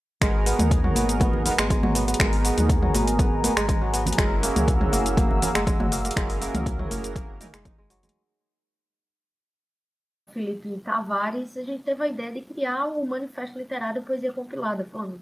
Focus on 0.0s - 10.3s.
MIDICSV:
0, 0, Header, 1, 6, 480
1, 0, Start_track
1, 0, Key_signature, 5, "minor"
1, 0, Tempo, 495868
1, 209, Time_signature, 4, 2, 24, 8
1, 9939, End_track
2, 0, Start_track
2, 0, Title_t, "Analog synth pad"
2, 0, Program_c, 0, 89
2, 209, Note_on_c, 0, 59, 75
2, 210, Note_on_c, 0, 68, 83
2, 210, Note_on_c, 0, 78, 74
2, 211, Note_on_c, 0, 82, 94
2, 2110, Note_off_c, 0, 78, 0
2, 2131, Note_on_c, 0, 80, 78
2, 4011, Note_off_c, 0, 59, 0
2, 4031, Note_off_c, 0, 80, 0
2, 4052, Note_on_c, 0, 78, 77
2, 4053, Note_on_c, 0, 88, 80
2, 7851, Note_off_c, 0, 68, 0
2, 7851, Note_off_c, 0, 82, 0
2, 7852, Note_off_c, 0, 78, 0
2, 7852, Note_off_c, 0, 88, 0
2, 9939, End_track
3, 0, Start_track
3, 0, Title_t, "Analog polysynth"
3, 0, Program_c, 1, 90
3, 210, Note_on_c, 1, 63, 85
3, 210, Note_on_c, 1, 68, 86
3, 211, Note_on_c, 1, 59, 89
3, 211, Note_on_c, 1, 66, 89
3, 211, Note_on_c, 1, 70, 107
3, 1382, Note_off_c, 1, 59, 0
3, 1382, Note_off_c, 1, 63, 0
3, 1382, Note_off_c, 1, 66, 0
3, 1382, Note_off_c, 1, 68, 0
3, 1382, Note_off_c, 1, 70, 0
3, 1409, Note_on_c, 1, 59, 102
3, 1409, Note_on_c, 1, 68, 93
3, 1409, Note_on_c, 1, 70, 115
3, 1410, Note_on_c, 1, 63, 97
3, 1410, Note_on_c, 1, 66, 92
3, 1471, Note_off_c, 1, 68, 0
3, 1472, Note_off_c, 1, 59, 0
3, 1472, Note_off_c, 1, 63, 0
3, 1472, Note_off_c, 1, 66, 0
3, 1472, Note_off_c, 1, 70, 0
3, 2129, Note_on_c, 1, 70, 100
3, 2130, Note_on_c, 1, 59, 95
3, 2130, Note_on_c, 1, 63, 88
3, 2130, Note_on_c, 1, 68, 85
3, 2131, Note_on_c, 1, 66, 85
3, 3302, Note_off_c, 1, 59, 0
3, 3302, Note_off_c, 1, 63, 0
3, 3302, Note_off_c, 1, 66, 0
3, 3302, Note_off_c, 1, 68, 0
3, 3302, Note_off_c, 1, 70, 0
3, 3329, Note_on_c, 1, 68, 95
3, 3330, Note_on_c, 1, 59, 104
3, 3330, Note_on_c, 1, 63, 97
3, 3330, Note_on_c, 1, 66, 99
3, 3330, Note_on_c, 1, 70, 118
3, 3392, Note_off_c, 1, 59, 0
3, 3392, Note_off_c, 1, 63, 0
3, 3392, Note_off_c, 1, 66, 0
3, 3392, Note_off_c, 1, 68, 0
3, 3392, Note_off_c, 1, 70, 0
3, 4049, Note_on_c, 1, 66, 87
3, 4049, Note_on_c, 1, 68, 86
3, 4049, Note_on_c, 1, 70, 99
3, 4050, Note_on_c, 1, 61, 91
3, 4050, Note_on_c, 1, 64, 87
3, 5221, Note_off_c, 1, 66, 0
3, 5221, Note_off_c, 1, 70, 0
3, 5222, Note_off_c, 1, 61, 0
3, 5222, Note_off_c, 1, 64, 0
3, 5222, Note_off_c, 1, 68, 0
3, 5249, Note_on_c, 1, 61, 101
3, 5249, Note_on_c, 1, 64, 90
3, 5249, Note_on_c, 1, 66, 97
3, 5249, Note_on_c, 1, 68, 97
3, 5249, Note_on_c, 1, 70, 115
3, 5311, Note_off_c, 1, 66, 0
3, 5311, Note_off_c, 1, 70, 0
3, 5312, Note_off_c, 1, 61, 0
3, 5312, Note_off_c, 1, 64, 0
3, 5312, Note_off_c, 1, 68, 0
3, 5968, Note_on_c, 1, 61, 90
3, 5968, Note_on_c, 1, 64, 86
3, 5968, Note_on_c, 1, 66, 87
3, 5968, Note_on_c, 1, 68, 87
3, 5968, Note_on_c, 1, 70, 106
3, 7141, Note_off_c, 1, 61, 0
3, 7141, Note_off_c, 1, 64, 0
3, 7141, Note_off_c, 1, 66, 0
3, 7141, Note_off_c, 1, 68, 0
3, 7141, Note_off_c, 1, 70, 0
3, 7168, Note_on_c, 1, 61, 104
3, 7168, Note_on_c, 1, 64, 96
3, 7169, Note_on_c, 1, 66, 98
3, 7169, Note_on_c, 1, 68, 92
3, 7169, Note_on_c, 1, 70, 118
3, 7231, Note_off_c, 1, 61, 0
3, 7231, Note_off_c, 1, 64, 0
3, 7231, Note_off_c, 1, 66, 0
3, 7231, Note_off_c, 1, 68, 0
3, 7232, Note_off_c, 1, 70, 0
3, 9939, End_track
4, 0, Start_track
4, 0, Title_t, "Kora"
4, 0, Program_c, 2, 46
4, 209, Note_on_c, 2, 56, 98
4, 449, Note_on_c, 2, 59, 78
4, 813, Note_on_c, 2, 54, 77
4, 925, Note_off_c, 2, 59, 0
4, 929, Note_on_c, 2, 59, 75
4, 1165, Note_off_c, 2, 59, 0
4, 1169, Note_on_c, 2, 59, 87
4, 1405, Note_off_c, 2, 59, 0
4, 1408, Note_on_c, 2, 59, 74
4, 1522, Note_off_c, 2, 56, 0
4, 1534, Note_on_c, 2, 56, 106
4, 1636, Note_off_c, 2, 56, 0
4, 1648, Note_on_c, 2, 56, 99
4, 1760, Note_off_c, 2, 54, 0
4, 1772, Note_on_c, 2, 54, 79
4, 1886, Note_off_c, 2, 59, 0
4, 1890, Note_on_c, 2, 59, 79
4, 2008, Note_off_c, 2, 59, 0
4, 2012, Note_on_c, 2, 59, 74
4, 2118, Note_off_c, 2, 56, 0
4, 2130, Note_on_c, 2, 56, 99
4, 2366, Note_off_c, 2, 59, 0
4, 2370, Note_on_c, 2, 59, 76
4, 2722, Note_off_c, 2, 54, 0
4, 2733, Note_on_c, 2, 54, 76
4, 2844, Note_off_c, 2, 59, 0
4, 2848, Note_on_c, 2, 59, 75
4, 3085, Note_off_c, 2, 59, 0
4, 3089, Note_on_c, 2, 59, 85
4, 3325, Note_off_c, 2, 59, 0
4, 3329, Note_on_c, 2, 59, 76
4, 3442, Note_off_c, 2, 56, 0
4, 3453, Note_on_c, 2, 56, 101
4, 3558, Note_off_c, 2, 56, 0
4, 3569, Note_on_c, 2, 56, 96
4, 3681, Note_off_c, 2, 54, 0
4, 3693, Note_on_c, 2, 54, 79
4, 3803, Note_off_c, 2, 59, 0
4, 3807, Note_on_c, 2, 59, 80
4, 3929, Note_off_c, 2, 59, 0
4, 3933, Note_on_c, 2, 59, 77
4, 4036, Note_off_c, 2, 56, 0
4, 4048, Note_on_c, 2, 56, 100
4, 4097, Note_off_c, 2, 54, 0
4, 4288, Note_on_c, 2, 58, 83
4, 4346, Note_off_c, 2, 59, 0
4, 4653, Note_on_c, 2, 54, 80
4, 4764, Note_off_c, 2, 58, 0
4, 4768, Note_on_c, 2, 58, 79
4, 5004, Note_off_c, 2, 58, 0
4, 5008, Note_on_c, 2, 58, 88
4, 5246, Note_off_c, 2, 58, 0
4, 5250, Note_on_c, 2, 58, 78
4, 5361, Note_off_c, 2, 56, 0
4, 5373, Note_on_c, 2, 56, 100
4, 5476, Note_off_c, 2, 56, 0
4, 5488, Note_on_c, 2, 56, 101
4, 5602, Note_off_c, 2, 54, 0
4, 5613, Note_on_c, 2, 54, 77
4, 5725, Note_off_c, 2, 58, 0
4, 5729, Note_on_c, 2, 58, 79
4, 5850, Note_off_c, 2, 58, 0
4, 5854, Note_on_c, 2, 58, 78
4, 5956, Note_off_c, 2, 56, 0
4, 5967, Note_on_c, 2, 56, 100
4, 6204, Note_off_c, 2, 58, 0
4, 6208, Note_on_c, 2, 58, 82
4, 6561, Note_off_c, 2, 54, 0
4, 6573, Note_on_c, 2, 54, 82
4, 6685, Note_off_c, 2, 58, 0
4, 6689, Note_on_c, 2, 58, 77
4, 6925, Note_off_c, 2, 58, 0
4, 6928, Note_on_c, 2, 58, 84
4, 7169, Note_on_c, 2, 63, 80
4, 7281, Note_off_c, 2, 56, 0
4, 7293, Note_on_c, 2, 56, 80
4, 7404, Note_off_c, 2, 63, 0
4, 7408, Note_on_c, 2, 63, 82
4, 7523, Note_off_c, 2, 56, 0
4, 7535, Note_on_c, 2, 56, 75
4, 7637, Note_off_c, 2, 54, 0
4, 7649, Note_on_c, 2, 54, 107
4, 7764, Note_off_c, 2, 56, 0
4, 7776, Note_on_c, 2, 56, 80
4, 7937, Note_off_c, 2, 54, 0
4, 7937, Note_off_c, 2, 56, 0
4, 8796, Note_off_c, 2, 58, 0
4, 8978, Note_off_c, 2, 63, 0
4, 9939, End_track
5, 0, Start_track
5, 0, Title_t, "Sub bass"
5, 0, Program_c, 3, 38
5, 208, Note_on_c, 3, 32, 104
5, 517, Note_off_c, 3, 32, 0
5, 573, Note_on_c, 3, 39, 102
5, 877, Note_off_c, 3, 39, 0
5, 926, Note_on_c, 3, 32, 81
5, 1236, Note_off_c, 3, 32, 0
5, 1293, Note_on_c, 3, 32, 91
5, 1463, Note_off_c, 3, 32, 0
5, 1535, Note_on_c, 3, 32, 78
5, 1704, Note_off_c, 3, 32, 0
5, 1775, Note_on_c, 3, 32, 90
5, 2078, Note_off_c, 3, 32, 0
5, 2128, Note_on_c, 3, 32, 102
5, 2437, Note_off_c, 3, 32, 0
5, 2494, Note_on_c, 3, 39, 106
5, 2797, Note_off_c, 3, 39, 0
5, 2848, Note_on_c, 3, 32, 85
5, 3157, Note_off_c, 3, 32, 0
5, 3213, Note_on_c, 3, 32, 97
5, 3383, Note_off_c, 3, 32, 0
5, 3453, Note_on_c, 3, 32, 79
5, 3623, Note_off_c, 3, 32, 0
5, 3694, Note_on_c, 3, 32, 89
5, 3997, Note_off_c, 3, 32, 0
5, 4048, Note_on_c, 3, 30, 94
5, 4357, Note_off_c, 3, 30, 0
5, 4413, Note_on_c, 3, 37, 103
5, 4717, Note_off_c, 3, 37, 0
5, 4769, Note_on_c, 3, 30, 85
5, 5078, Note_off_c, 3, 30, 0
5, 5134, Note_on_c, 3, 30, 91
5, 5304, Note_off_c, 3, 30, 0
5, 5374, Note_on_c, 3, 30, 82
5, 5544, Note_off_c, 3, 30, 0
5, 5612, Note_on_c, 3, 30, 92
5, 5916, Note_off_c, 3, 30, 0
5, 5969, Note_on_c, 3, 30, 99
5, 6278, Note_off_c, 3, 30, 0
5, 6334, Note_on_c, 3, 37, 110
5, 6637, Note_off_c, 3, 37, 0
5, 6687, Note_on_c, 3, 30, 83
5, 6997, Note_off_c, 3, 30, 0
5, 7054, Note_on_c, 3, 30, 93
5, 7224, Note_off_c, 3, 30, 0
5, 7295, Note_on_c, 3, 30, 83
5, 7464, Note_off_c, 3, 30, 0
5, 7535, Note_on_c, 3, 30, 101
5, 7838, Note_off_c, 3, 30, 0
5, 9939, End_track
6, 0, Start_track
6, 0, Title_t, "Drums"
6, 208, Note_on_c, 9, 36, 121
6, 210, Note_on_c, 9, 26, 99
6, 210, Note_on_c, 9, 42, 57
6, 216, Note_on_c, 9, 69, 42
6, 305, Note_off_c, 9, 36, 0
6, 306, Note_off_c, 9, 26, 0
6, 306, Note_off_c, 9, 42, 0
6, 312, Note_off_c, 9, 69, 0
6, 449, Note_on_c, 9, 46, 90
6, 455, Note_on_c, 9, 69, 94
6, 546, Note_off_c, 9, 46, 0
6, 552, Note_off_c, 9, 69, 0
6, 571, Note_on_c, 9, 63, 116
6, 575, Note_on_c, 9, 42, 45
6, 575, Note_on_c, 9, 45, 76
6, 582, Note_on_c, 9, 69, 53
6, 668, Note_off_c, 9, 63, 0
6, 672, Note_off_c, 9, 42, 0
6, 672, Note_off_c, 9, 45, 0
6, 678, Note_off_c, 9, 69, 0
6, 689, Note_on_c, 9, 36, 106
6, 691, Note_on_c, 9, 42, 56
6, 697, Note_on_c, 9, 69, 41
6, 785, Note_off_c, 9, 36, 0
6, 788, Note_off_c, 9, 42, 0
6, 794, Note_off_c, 9, 69, 0
6, 814, Note_on_c, 9, 45, 75
6, 911, Note_off_c, 9, 45, 0
6, 924, Note_on_c, 9, 63, 96
6, 929, Note_on_c, 9, 46, 94
6, 936, Note_on_c, 9, 69, 87
6, 1021, Note_off_c, 9, 63, 0
6, 1026, Note_off_c, 9, 46, 0
6, 1032, Note_off_c, 9, 69, 0
6, 1056, Note_on_c, 9, 42, 44
6, 1062, Note_on_c, 9, 69, 52
6, 1152, Note_off_c, 9, 42, 0
6, 1159, Note_off_c, 9, 69, 0
6, 1160, Note_on_c, 9, 63, 102
6, 1168, Note_on_c, 9, 36, 123
6, 1170, Note_on_c, 9, 42, 54
6, 1176, Note_on_c, 9, 69, 43
6, 1257, Note_off_c, 9, 63, 0
6, 1265, Note_off_c, 9, 36, 0
6, 1267, Note_off_c, 9, 42, 0
6, 1273, Note_off_c, 9, 69, 0
6, 1291, Note_on_c, 9, 64, 102
6, 1388, Note_off_c, 9, 64, 0
6, 1410, Note_on_c, 9, 46, 97
6, 1411, Note_on_c, 9, 64, 88
6, 1416, Note_on_c, 9, 69, 93
6, 1506, Note_off_c, 9, 46, 0
6, 1508, Note_off_c, 9, 64, 0
6, 1512, Note_off_c, 9, 69, 0
6, 1534, Note_on_c, 9, 26, 96
6, 1534, Note_on_c, 9, 42, 45
6, 1538, Note_on_c, 9, 63, 64
6, 1540, Note_on_c, 9, 69, 52
6, 1631, Note_off_c, 9, 26, 0
6, 1631, Note_off_c, 9, 42, 0
6, 1634, Note_off_c, 9, 63, 0
6, 1637, Note_off_c, 9, 69, 0
6, 1649, Note_on_c, 9, 36, 105
6, 1650, Note_on_c, 9, 42, 54
6, 1651, Note_on_c, 9, 64, 89
6, 1656, Note_on_c, 9, 69, 39
6, 1745, Note_off_c, 9, 36, 0
6, 1747, Note_off_c, 9, 42, 0
6, 1748, Note_off_c, 9, 64, 0
6, 1753, Note_off_c, 9, 69, 0
6, 1774, Note_on_c, 9, 63, 109
6, 1775, Note_on_c, 9, 45, 80
6, 1870, Note_off_c, 9, 63, 0
6, 1872, Note_off_c, 9, 45, 0
6, 1890, Note_on_c, 9, 46, 97
6, 1896, Note_on_c, 9, 69, 98
6, 1986, Note_off_c, 9, 46, 0
6, 1992, Note_off_c, 9, 69, 0
6, 2014, Note_on_c, 9, 42, 43
6, 2020, Note_on_c, 9, 69, 57
6, 2072, Note_off_c, 9, 42, 0
6, 2072, Note_on_c, 9, 42, 59
6, 2117, Note_off_c, 9, 69, 0
6, 2128, Note_on_c, 9, 36, 127
6, 2129, Note_off_c, 9, 42, 0
6, 2129, Note_on_c, 9, 26, 98
6, 2129, Note_on_c, 9, 42, 57
6, 2135, Note_on_c, 9, 69, 43
6, 2225, Note_off_c, 9, 36, 0
6, 2226, Note_off_c, 9, 26, 0
6, 2226, Note_off_c, 9, 42, 0
6, 2232, Note_off_c, 9, 69, 0
6, 2254, Note_on_c, 9, 46, 53
6, 2351, Note_off_c, 9, 46, 0
6, 2369, Note_on_c, 9, 46, 91
6, 2375, Note_on_c, 9, 69, 96
6, 2465, Note_off_c, 9, 46, 0
6, 2472, Note_off_c, 9, 69, 0
6, 2494, Note_on_c, 9, 42, 46
6, 2494, Note_on_c, 9, 45, 76
6, 2495, Note_on_c, 9, 63, 121
6, 2500, Note_on_c, 9, 69, 52
6, 2591, Note_off_c, 9, 42, 0
6, 2591, Note_off_c, 9, 45, 0
6, 2592, Note_off_c, 9, 63, 0
6, 2597, Note_off_c, 9, 69, 0
6, 2608, Note_on_c, 9, 36, 108
6, 2610, Note_on_c, 9, 42, 53
6, 2616, Note_on_c, 9, 69, 43
6, 2705, Note_off_c, 9, 36, 0
6, 2707, Note_off_c, 9, 42, 0
6, 2713, Note_off_c, 9, 69, 0
6, 2735, Note_on_c, 9, 45, 79
6, 2832, Note_off_c, 9, 45, 0
6, 2851, Note_on_c, 9, 46, 92
6, 2857, Note_on_c, 9, 69, 95
6, 2858, Note_on_c, 9, 63, 101
6, 2948, Note_off_c, 9, 46, 0
6, 2954, Note_off_c, 9, 69, 0
6, 2955, Note_off_c, 9, 63, 0
6, 2976, Note_on_c, 9, 42, 42
6, 2982, Note_on_c, 9, 69, 56
6, 3073, Note_off_c, 9, 42, 0
6, 3079, Note_off_c, 9, 69, 0
6, 3089, Note_on_c, 9, 36, 127
6, 3091, Note_on_c, 9, 42, 55
6, 3097, Note_on_c, 9, 69, 42
6, 3186, Note_off_c, 9, 36, 0
6, 3188, Note_off_c, 9, 42, 0
6, 3194, Note_off_c, 9, 69, 0
6, 3329, Note_on_c, 9, 63, 93
6, 3330, Note_on_c, 9, 46, 92
6, 3336, Note_on_c, 9, 69, 100
6, 3425, Note_off_c, 9, 63, 0
6, 3427, Note_off_c, 9, 46, 0
6, 3433, Note_off_c, 9, 69, 0
6, 3455, Note_on_c, 9, 26, 96
6, 3455, Note_on_c, 9, 42, 42
6, 3461, Note_on_c, 9, 69, 55
6, 3552, Note_off_c, 9, 26, 0
6, 3552, Note_off_c, 9, 42, 0
6, 3558, Note_off_c, 9, 69, 0
6, 3569, Note_on_c, 9, 36, 110
6, 3570, Note_on_c, 9, 64, 100
6, 3571, Note_on_c, 9, 42, 57
6, 3578, Note_on_c, 9, 69, 40
6, 3666, Note_off_c, 9, 36, 0
6, 3666, Note_off_c, 9, 64, 0
6, 3668, Note_off_c, 9, 42, 0
6, 3674, Note_off_c, 9, 69, 0
6, 3810, Note_on_c, 9, 46, 90
6, 3817, Note_on_c, 9, 69, 98
6, 3907, Note_off_c, 9, 46, 0
6, 3913, Note_off_c, 9, 69, 0
6, 3932, Note_on_c, 9, 63, 60
6, 3932, Note_on_c, 9, 64, 96
6, 3936, Note_on_c, 9, 42, 41
6, 3942, Note_on_c, 9, 69, 57
6, 3993, Note_off_c, 9, 42, 0
6, 3993, Note_on_c, 9, 42, 56
6, 4029, Note_off_c, 9, 63, 0
6, 4029, Note_off_c, 9, 64, 0
6, 4039, Note_off_c, 9, 69, 0
6, 4049, Note_on_c, 9, 36, 124
6, 4052, Note_off_c, 9, 42, 0
6, 4052, Note_on_c, 9, 26, 95
6, 4052, Note_on_c, 9, 42, 53
6, 4058, Note_on_c, 9, 69, 43
6, 4145, Note_off_c, 9, 36, 0
6, 4148, Note_off_c, 9, 26, 0
6, 4148, Note_off_c, 9, 42, 0
6, 4155, Note_off_c, 9, 69, 0
6, 4290, Note_on_c, 9, 46, 91
6, 4296, Note_on_c, 9, 69, 99
6, 4387, Note_off_c, 9, 46, 0
6, 4393, Note_off_c, 9, 69, 0
6, 4416, Note_on_c, 9, 42, 44
6, 4416, Note_on_c, 9, 45, 78
6, 4418, Note_on_c, 9, 63, 105
6, 4422, Note_on_c, 9, 69, 56
6, 4513, Note_off_c, 9, 42, 0
6, 4513, Note_off_c, 9, 45, 0
6, 4515, Note_off_c, 9, 63, 0
6, 4519, Note_off_c, 9, 69, 0
6, 4528, Note_on_c, 9, 36, 110
6, 4531, Note_on_c, 9, 42, 57
6, 4538, Note_on_c, 9, 69, 42
6, 4625, Note_off_c, 9, 36, 0
6, 4628, Note_off_c, 9, 42, 0
6, 4634, Note_off_c, 9, 69, 0
6, 4656, Note_on_c, 9, 45, 80
6, 4753, Note_off_c, 9, 45, 0
6, 4766, Note_on_c, 9, 63, 88
6, 4772, Note_on_c, 9, 46, 88
6, 4778, Note_on_c, 9, 69, 100
6, 4863, Note_off_c, 9, 63, 0
6, 4869, Note_off_c, 9, 46, 0
6, 4875, Note_off_c, 9, 69, 0
6, 4897, Note_on_c, 9, 42, 43
6, 4903, Note_on_c, 9, 69, 55
6, 4994, Note_off_c, 9, 42, 0
6, 5000, Note_off_c, 9, 69, 0
6, 5007, Note_on_c, 9, 63, 104
6, 5008, Note_on_c, 9, 36, 127
6, 5011, Note_on_c, 9, 42, 53
6, 5017, Note_on_c, 9, 69, 45
6, 5104, Note_off_c, 9, 63, 0
6, 5105, Note_off_c, 9, 36, 0
6, 5108, Note_off_c, 9, 42, 0
6, 5114, Note_off_c, 9, 69, 0
6, 5136, Note_on_c, 9, 64, 96
6, 5233, Note_off_c, 9, 64, 0
6, 5250, Note_on_c, 9, 46, 88
6, 5253, Note_on_c, 9, 64, 96
6, 5256, Note_on_c, 9, 69, 101
6, 5346, Note_off_c, 9, 46, 0
6, 5349, Note_off_c, 9, 64, 0
6, 5353, Note_off_c, 9, 69, 0
6, 5372, Note_on_c, 9, 63, 70
6, 5375, Note_on_c, 9, 26, 96
6, 5375, Note_on_c, 9, 42, 41
6, 5381, Note_on_c, 9, 69, 55
6, 5469, Note_off_c, 9, 63, 0
6, 5472, Note_off_c, 9, 26, 0
6, 5472, Note_off_c, 9, 42, 0
6, 5478, Note_off_c, 9, 69, 0
6, 5488, Note_on_c, 9, 36, 110
6, 5490, Note_on_c, 9, 42, 55
6, 5496, Note_on_c, 9, 64, 101
6, 5496, Note_on_c, 9, 69, 44
6, 5585, Note_off_c, 9, 36, 0
6, 5587, Note_off_c, 9, 42, 0
6, 5593, Note_off_c, 9, 64, 0
6, 5593, Note_off_c, 9, 69, 0
6, 5615, Note_on_c, 9, 45, 88
6, 5616, Note_on_c, 9, 63, 117
6, 5711, Note_off_c, 9, 45, 0
6, 5713, Note_off_c, 9, 63, 0
6, 5730, Note_on_c, 9, 46, 95
6, 5736, Note_on_c, 9, 69, 105
6, 5827, Note_off_c, 9, 46, 0
6, 5833, Note_off_c, 9, 69, 0
6, 5855, Note_on_c, 9, 42, 41
6, 5861, Note_on_c, 9, 69, 58
6, 5913, Note_off_c, 9, 42, 0
6, 5913, Note_on_c, 9, 42, 55
6, 5958, Note_off_c, 9, 69, 0
6, 5969, Note_on_c, 9, 36, 123
6, 5971, Note_off_c, 9, 42, 0
6, 5971, Note_on_c, 9, 26, 92
6, 5971, Note_on_c, 9, 42, 57
6, 5977, Note_on_c, 9, 69, 41
6, 6065, Note_off_c, 9, 36, 0
6, 6068, Note_off_c, 9, 26, 0
6, 6068, Note_off_c, 9, 42, 0
6, 6074, Note_off_c, 9, 69, 0
6, 6095, Note_on_c, 9, 46, 52
6, 6192, Note_off_c, 9, 46, 0
6, 6211, Note_on_c, 9, 46, 85
6, 6217, Note_on_c, 9, 69, 95
6, 6307, Note_off_c, 9, 46, 0
6, 6314, Note_off_c, 9, 69, 0
6, 6333, Note_on_c, 9, 64, 79
6, 6336, Note_on_c, 9, 63, 109
6, 6337, Note_on_c, 9, 42, 45
6, 6337, Note_on_c, 9, 45, 84
6, 6343, Note_on_c, 9, 69, 57
6, 6430, Note_off_c, 9, 64, 0
6, 6432, Note_off_c, 9, 63, 0
6, 6434, Note_off_c, 9, 42, 0
6, 6434, Note_off_c, 9, 45, 0
6, 6440, Note_off_c, 9, 69, 0
6, 6448, Note_on_c, 9, 36, 106
6, 6452, Note_on_c, 9, 42, 55
6, 6458, Note_on_c, 9, 69, 42
6, 6545, Note_off_c, 9, 36, 0
6, 6549, Note_off_c, 9, 42, 0
6, 6555, Note_off_c, 9, 69, 0
6, 6575, Note_on_c, 9, 45, 80
6, 6672, Note_off_c, 9, 45, 0
6, 6688, Note_on_c, 9, 63, 104
6, 6690, Note_on_c, 9, 46, 87
6, 6696, Note_on_c, 9, 69, 94
6, 6785, Note_off_c, 9, 63, 0
6, 6787, Note_off_c, 9, 46, 0
6, 6793, Note_off_c, 9, 69, 0
6, 6816, Note_on_c, 9, 42, 44
6, 6822, Note_on_c, 9, 69, 55
6, 6913, Note_off_c, 9, 42, 0
6, 6919, Note_off_c, 9, 69, 0
6, 6928, Note_on_c, 9, 36, 127
6, 6932, Note_on_c, 9, 42, 57
6, 6938, Note_on_c, 9, 69, 43
6, 7025, Note_off_c, 9, 36, 0
6, 7028, Note_off_c, 9, 42, 0
6, 7035, Note_off_c, 9, 69, 0
6, 7166, Note_on_c, 9, 63, 86
6, 7170, Note_on_c, 9, 45, 85
6, 7170, Note_on_c, 9, 46, 86
6, 7176, Note_on_c, 9, 69, 99
6, 7263, Note_off_c, 9, 63, 0
6, 7267, Note_off_c, 9, 45, 0
6, 7267, Note_off_c, 9, 46, 0
6, 7273, Note_off_c, 9, 69, 0
6, 7296, Note_on_c, 9, 26, 93
6, 7296, Note_on_c, 9, 42, 45
6, 7302, Note_on_c, 9, 69, 58
6, 7393, Note_off_c, 9, 26, 0
6, 7393, Note_off_c, 9, 42, 0
6, 7399, Note_off_c, 9, 69, 0
6, 7408, Note_on_c, 9, 36, 111
6, 7409, Note_on_c, 9, 42, 56
6, 7415, Note_on_c, 9, 69, 42
6, 7416, Note_on_c, 9, 64, 95
6, 7505, Note_off_c, 9, 36, 0
6, 7506, Note_off_c, 9, 42, 0
6, 7512, Note_off_c, 9, 64, 0
6, 7512, Note_off_c, 9, 69, 0
6, 7649, Note_on_c, 9, 46, 93
6, 7656, Note_on_c, 9, 69, 99
6, 7746, Note_off_c, 9, 46, 0
6, 7752, Note_off_c, 9, 69, 0
6, 7773, Note_on_c, 9, 63, 65
6, 7774, Note_on_c, 9, 42, 43
6, 7777, Note_on_c, 9, 64, 90
6, 7780, Note_on_c, 9, 69, 57
6, 7831, Note_off_c, 9, 42, 0
6, 7831, Note_on_c, 9, 42, 57
6, 7870, Note_off_c, 9, 63, 0
6, 7874, Note_off_c, 9, 64, 0
6, 7877, Note_off_c, 9, 69, 0
6, 7928, Note_off_c, 9, 42, 0
6, 9939, End_track
0, 0, End_of_file